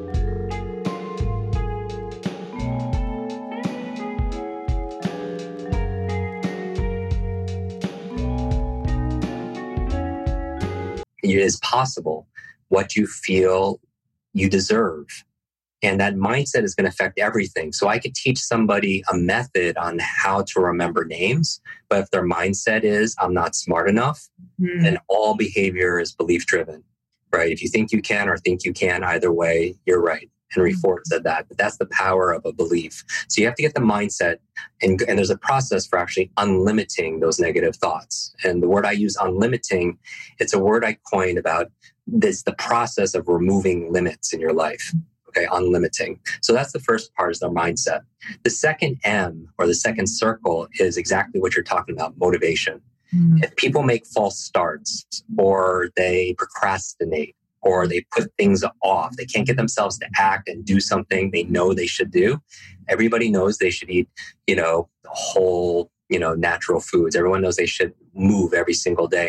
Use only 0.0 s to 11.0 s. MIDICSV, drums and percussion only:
0, 0, Header, 1, 2, 480
1, 0, Start_track
1, 0, Key_signature, 6, "major"
1, 0, Tempo, 697674
1, 96, Time_signature, 4, 2, 24, 8
1, 7591, End_track
2, 0, Start_track
2, 0, Title_t, "Drums"
2, 97, Note_on_c, 9, 36, 109
2, 99, Note_on_c, 9, 42, 76
2, 166, Note_off_c, 9, 36, 0
2, 168, Note_off_c, 9, 42, 0
2, 352, Note_on_c, 9, 42, 77
2, 421, Note_off_c, 9, 42, 0
2, 583, Note_on_c, 9, 42, 73
2, 583, Note_on_c, 9, 54, 61
2, 592, Note_on_c, 9, 38, 102
2, 651, Note_off_c, 9, 54, 0
2, 652, Note_off_c, 9, 42, 0
2, 661, Note_off_c, 9, 38, 0
2, 808, Note_on_c, 9, 42, 63
2, 826, Note_on_c, 9, 36, 72
2, 877, Note_off_c, 9, 42, 0
2, 895, Note_off_c, 9, 36, 0
2, 1053, Note_on_c, 9, 42, 71
2, 1054, Note_on_c, 9, 36, 89
2, 1122, Note_off_c, 9, 36, 0
2, 1122, Note_off_c, 9, 42, 0
2, 1305, Note_on_c, 9, 42, 60
2, 1374, Note_off_c, 9, 42, 0
2, 1455, Note_on_c, 9, 42, 35
2, 1524, Note_off_c, 9, 42, 0
2, 1535, Note_on_c, 9, 42, 81
2, 1537, Note_on_c, 9, 54, 67
2, 1552, Note_on_c, 9, 38, 103
2, 1604, Note_off_c, 9, 42, 0
2, 1606, Note_off_c, 9, 54, 0
2, 1621, Note_off_c, 9, 38, 0
2, 1785, Note_on_c, 9, 42, 57
2, 1854, Note_off_c, 9, 42, 0
2, 1924, Note_on_c, 9, 42, 35
2, 1992, Note_off_c, 9, 42, 0
2, 2016, Note_on_c, 9, 36, 116
2, 2016, Note_on_c, 9, 42, 75
2, 2085, Note_off_c, 9, 36, 0
2, 2085, Note_off_c, 9, 42, 0
2, 2269, Note_on_c, 9, 42, 72
2, 2338, Note_off_c, 9, 42, 0
2, 2500, Note_on_c, 9, 54, 64
2, 2502, Note_on_c, 9, 42, 70
2, 2511, Note_on_c, 9, 38, 101
2, 2569, Note_off_c, 9, 54, 0
2, 2570, Note_off_c, 9, 42, 0
2, 2580, Note_off_c, 9, 38, 0
2, 2726, Note_on_c, 9, 42, 66
2, 2795, Note_off_c, 9, 42, 0
2, 2880, Note_on_c, 9, 36, 78
2, 2949, Note_off_c, 9, 36, 0
2, 2971, Note_on_c, 9, 42, 65
2, 3040, Note_off_c, 9, 42, 0
2, 3221, Note_on_c, 9, 36, 85
2, 3225, Note_on_c, 9, 42, 54
2, 3290, Note_off_c, 9, 36, 0
2, 3294, Note_off_c, 9, 42, 0
2, 3377, Note_on_c, 9, 42, 34
2, 3446, Note_off_c, 9, 42, 0
2, 3457, Note_on_c, 9, 42, 87
2, 3459, Note_on_c, 9, 54, 69
2, 3474, Note_on_c, 9, 38, 111
2, 3525, Note_off_c, 9, 42, 0
2, 3528, Note_off_c, 9, 54, 0
2, 3542, Note_off_c, 9, 38, 0
2, 3708, Note_on_c, 9, 42, 64
2, 3777, Note_off_c, 9, 42, 0
2, 3846, Note_on_c, 9, 42, 35
2, 3915, Note_off_c, 9, 42, 0
2, 3937, Note_on_c, 9, 36, 119
2, 3940, Note_on_c, 9, 42, 74
2, 4005, Note_off_c, 9, 36, 0
2, 4008, Note_off_c, 9, 42, 0
2, 4192, Note_on_c, 9, 42, 76
2, 4261, Note_off_c, 9, 42, 0
2, 4422, Note_on_c, 9, 54, 57
2, 4423, Note_on_c, 9, 42, 72
2, 4432, Note_on_c, 9, 38, 100
2, 4491, Note_off_c, 9, 54, 0
2, 4492, Note_off_c, 9, 42, 0
2, 4501, Note_off_c, 9, 38, 0
2, 4647, Note_on_c, 9, 42, 62
2, 4666, Note_on_c, 9, 36, 76
2, 4716, Note_off_c, 9, 42, 0
2, 4735, Note_off_c, 9, 36, 0
2, 4892, Note_on_c, 9, 42, 67
2, 4894, Note_on_c, 9, 36, 91
2, 4961, Note_off_c, 9, 42, 0
2, 4962, Note_off_c, 9, 36, 0
2, 5145, Note_on_c, 9, 42, 60
2, 5214, Note_off_c, 9, 42, 0
2, 5297, Note_on_c, 9, 42, 33
2, 5365, Note_off_c, 9, 42, 0
2, 5375, Note_on_c, 9, 42, 84
2, 5377, Note_on_c, 9, 54, 63
2, 5392, Note_on_c, 9, 38, 110
2, 5444, Note_off_c, 9, 42, 0
2, 5446, Note_off_c, 9, 54, 0
2, 5461, Note_off_c, 9, 38, 0
2, 5626, Note_on_c, 9, 42, 62
2, 5695, Note_off_c, 9, 42, 0
2, 5766, Note_on_c, 9, 42, 37
2, 5835, Note_off_c, 9, 42, 0
2, 5856, Note_on_c, 9, 36, 109
2, 5857, Note_on_c, 9, 42, 73
2, 5925, Note_off_c, 9, 36, 0
2, 5926, Note_off_c, 9, 42, 0
2, 6087, Note_on_c, 9, 36, 99
2, 6111, Note_on_c, 9, 42, 77
2, 6156, Note_off_c, 9, 36, 0
2, 6179, Note_off_c, 9, 42, 0
2, 6265, Note_on_c, 9, 42, 37
2, 6334, Note_off_c, 9, 42, 0
2, 6341, Note_on_c, 9, 54, 58
2, 6343, Note_on_c, 9, 42, 73
2, 6352, Note_on_c, 9, 38, 98
2, 6410, Note_off_c, 9, 54, 0
2, 6411, Note_off_c, 9, 42, 0
2, 6421, Note_off_c, 9, 38, 0
2, 6568, Note_on_c, 9, 42, 57
2, 6637, Note_off_c, 9, 42, 0
2, 6721, Note_on_c, 9, 36, 86
2, 6790, Note_off_c, 9, 36, 0
2, 6812, Note_on_c, 9, 42, 67
2, 6881, Note_off_c, 9, 42, 0
2, 7062, Note_on_c, 9, 36, 84
2, 7066, Note_on_c, 9, 42, 57
2, 7131, Note_off_c, 9, 36, 0
2, 7135, Note_off_c, 9, 42, 0
2, 7297, Note_on_c, 9, 42, 90
2, 7298, Note_on_c, 9, 54, 68
2, 7314, Note_on_c, 9, 38, 108
2, 7366, Note_off_c, 9, 42, 0
2, 7367, Note_off_c, 9, 54, 0
2, 7383, Note_off_c, 9, 38, 0
2, 7549, Note_on_c, 9, 42, 64
2, 7591, Note_off_c, 9, 42, 0
2, 7591, End_track
0, 0, End_of_file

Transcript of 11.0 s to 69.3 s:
is possible, what you feel you deserve. And that mindset is going to affect everything. So I could teach somebody a method on how to remember names, but if their mindset is, I'm not smart enough, mm. then all behavior is belief driven, right? If you think you can or think you can, either way, you're right. Henry mm. Ford said that, but that's the power of a belief. So you have to get the mindset, and, and there's a process for actually unlimiting those negative thoughts. And the word I use, unlimiting, it's a word I coined about this the process of removing limits in your life okay, unlimiting. So that's the first part is their mindset. The second M or the second circle is exactly what you're talking about, motivation. Mm. If people make false starts or they procrastinate or they put things off, they can't get themselves to act and do something they know they should do. Everybody knows they should eat, you know, whole you know natural foods everyone knows they should move every single day